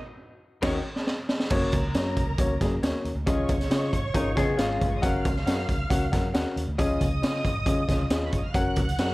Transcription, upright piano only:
0.62 D#3 C#4 F#4 D#5
1.51 A#3 C#4 F#4 C#5
1.95 A#3 C#4 F#4 C#5
2.39 A#3 C#4 F#4 C#5
2.62 A#3 C#4 F#4 G#4
2.83 A#3 C#4 F#4 C#5
3.26 C#3 C#4 F4 G#4 D#5
3.70 C#4 F4 G#4 D#5
4.14 C#4 F4 G#4 A#4
4.35 C#4 F4 G#4 D#5
4.57 C#4 F4 G#4 F5
5.02 C#4 F#4 A#4 F#5
5.46 C#4 F#4 A#4 F#5
5.90 C#4 F#4 A#4 F#5
6.12 C#4 F#4 A#4 F#5
6.34 C#4 F#4 A#4 F#5
6.78 C#3 C#4 F4 G#4 D#5
7.22 C#4 F4 G#4 D#5
7.66 C#4 F4 G#4 D#5
7.88 C#4 F4 G#4 D#5
8.11 C#4 F4 G#4 D#5
8.54 C#4 F#4 A#4 F#5
8.99 C#4 F#4 A#4 F#5

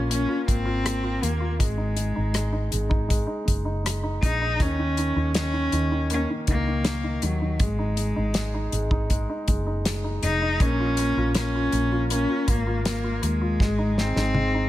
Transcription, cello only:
0.12 C#4
0.49 C4
1.24 A#3
1.61 G#3
4.23 D#4
4.62 C#4
5.38 C#4
6.14 C#4
6.50 A#3
7.26 F#3
7.64 G#3
10.24 D#4
10.62 C#4
11.38 C#4
12.12 C#4
12.51 A#3
12.88 A#3
13.25 G#3
14.00 C4

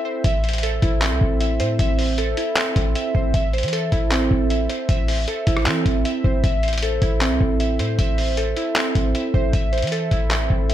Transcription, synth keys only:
Already playing: C4 E4 A4 E5
0.05 C5
0.24 E5
0.44 C5
0.63 A4
0.82 E4
1.02 C4
1.41 E5
1.60 C5
1.79 E5
1.99 C5
2.18 A4
2.37 E4
2.57 C4
2.96 E5
3.15 C5
3.34 E5
3.53 C5
3.73 A4
3.92 E4
4.11 C4
4.50 E5
4.70 C5
4.89 E5
5.08 C5
5.28 A4
5.47 E4
5.66 C4
6.05 E5
6.24 C5
6.44 E5
6.63 C5
6.83 A4
7.02 E4
7.21 C4
7.60 E5
7.79 C5
7.99 E5
8.18 C5
8.38 A4
8.57 E4
8.76 C4
9.15 E5
9.34 C5
9.53 E5
9.73 C5
9.92 A4
10.11 E4
10.31 C4
10.69 E5

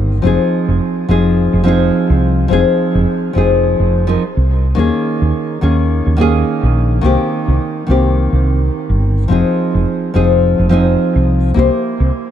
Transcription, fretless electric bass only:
Already playing: G1
0.24 F1
0.68 F1
1.09 F1
1.53 F1
2.10 C2
2.50 F1
2.95 F1
3.36 F1
3.80 F1
4.37 C2
4.78 D#2
5.22 D#2
5.62 D#2
6.06 D#2
6.63 A#1
7.04 C2
7.48 C2
7.89 C2
8.32 C2
8.89 G1
9.30 F1
9.74 F1
10.15 F1
10.59 F1
11.16 C2
11.56 C2
12.00 C2

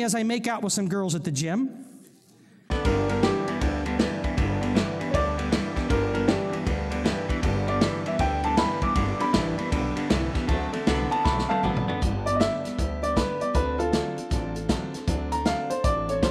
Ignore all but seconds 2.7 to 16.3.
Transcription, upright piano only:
Already playing: D5
2.85 A#4
3.10 A#4
3.23 G4
5.10 C#5
5.14 D5
5.90 A#4
6.14 A#4
6.28 D4 G4
7.68 D5
8.07 E5
8.20 G5
8.44 A5
8.58 B5
8.83 D6
9.21 B5
11.11 A5
11.24 B5
11.49 F5 A5
12.26 D5
12.35 D#5
12.40 E5
13.03 D5
13.17 B4
13.41 D5
13.55 B4
13.78 F4 A4
15.32 A#5
15.46 F5
15.70 C5
15.84 D5
16.09 C#5
16.22 C5

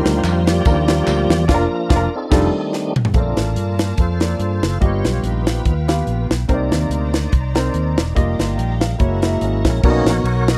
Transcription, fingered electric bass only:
0.05 D2
0.24 F2
0.66 D#2
1.07 D2
1.30 E2
1.49 F1
1.90 F1
2.31 F1
3.14 A#1
3.37 A1
3.56 G2
3.98 F2
4.39 G2
4.63 F#1
4.81 G1
5.05 B1
5.23 A#1
5.65 D#2
6.07 A#1
6.30 B1
6.49 C2
6.72 D#2
6.90 D2
7.33 C2
7.74 D#2
7.98 E1
8.16 F1
8.39 G1
8.58 A#1
9.00 F#1
9.41 G#1
9.64 A#1
9.84 B1
10.06 A#1
10.24 B1

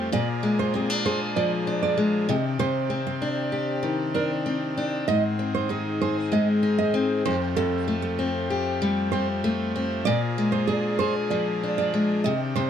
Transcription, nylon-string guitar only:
0.13 D5
0.59 C5
0.75 G#4
1.06 C5
1.36 D5
1.83 D5
2.29 D#5
2.60 C5
3.07 C5
4.15 A#4
5.08 D#5
5.55 C5
5.70 G#4
6.01 C5
6.33 D#5
6.79 D#5
7.25 C5
7.56 A4
8.02 A4
9.12 C5
10.05 D5
10.52 C5
10.67 G#4
10.99 C5
11.30 D5
11.78 D5
12.24 D#5
12.56 C5

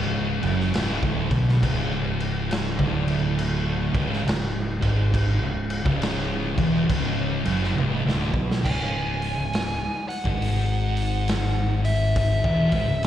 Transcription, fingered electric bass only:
Already playing: C#1
0.43 F#1
0.75 C#1
1.03 D1
1.31 B1
1.63 C#1
2.79 D1
3.94 C#1
4.25 C#1
4.82 G#1
5.42 C#1
5.85 C#1
6.57 E1
6.89 C#1
7.46 F#1
7.78 C#1
8.05 D1
8.34 B1
8.65 C#1
9.38 C#1
10.25 G#1
12.44 E1
12.72 G#1
12.88 C#1

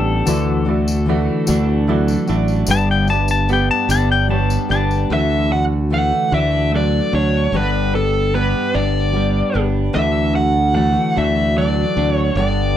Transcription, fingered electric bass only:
Already playing: A1
0.27 D2
1.49 D2
2.29 A1
2.68 G1
3.89 G1
4.70 G1
5.10 D2
6.32 D2
7.13 D2
7.52 G1
8.75 G1
9.55 G1
9.96 D2
11.17 D2
11.97 D2
12.35 G1

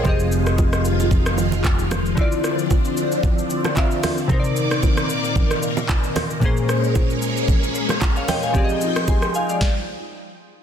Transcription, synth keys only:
Already playing: C5
0.03 F3 C4 G4
0.07 G#4 D#5
2.15 D3 C4 E4
2.19 F4 D5
3.76 D3 C4 F4 E5 F5
4.28 C3 C4 D#4
4.32 A#4 C5
4.40 D5
6.40 A#2 A#3 C#4
6.44 G#4 C5
8.17 C#5 F5
8.29 D#5 G5
8.43 F5 G#5
8.52 F3 C4 G4
8.57 G#4 D5
8.64 D#5
9.08 G#5 C6
9.35 F5 G#5
9.50 D5 F5

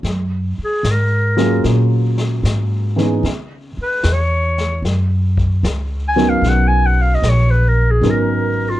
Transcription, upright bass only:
0.03 F#2
0.58 muted upright bass stroke
0.83 G#2
1.64 A#2
2.43 G#2
3.23 C#3
3.77 muted upright bass stroke
4.04 E2
4.82 F#2
5.63 C#2
6.42 B1
7.22 A#1
8.01 G#1

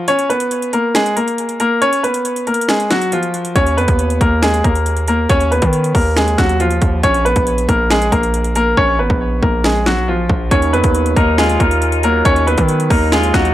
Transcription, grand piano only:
0.08 C#4 C#5
0.30 B3 B4
0.73 A#3 A#4
0.95 G#3 G#4
1.16 A#3 A#4
1.60 A#3 A#4
1.82 C#4 C#5
2.03 B3 B4
2.47 A#3 A#4
2.69 G#3 G#4
2.91 F#3 F#4
3.12 F3 F4
3.56 C#4 C#5
3.77 B3 B4
4.21 A#3 A#4
4.43 G#3 G#4
4.65 A#3 A#4
5.08 A#3 A#4
5.30 C#4 C#5
5.51 B3 B4
5.95 A#3 A#4
6.17 G#3 G#4
6.38 F#3 F#4
6.60 F3 F4
7.04 C#4 C#5
7.25 B3 B4
7.69 A#3 A#4
7.91 G#3 G#4
8.12 A#3 A#4
8.56 A#3 A#4
8.77 C#4 C#5
8.99 B3 B4
9.43 A#3 A#4
9.64 G#3 G#4
9.86 F#3 F#4
10.08 F3 F4
10.51 C#4 C#5
10.73 B3 B4
11.17 A#3 A#4
11.38 G#3 G#4
11.60 A#3 A#4
12.04 A#3 A#4
12.25 C#4 C#5
12.47 B3 B4
12.90 A#3 A#4
13.12 G#3 G#4
13.34 F#3 F#4

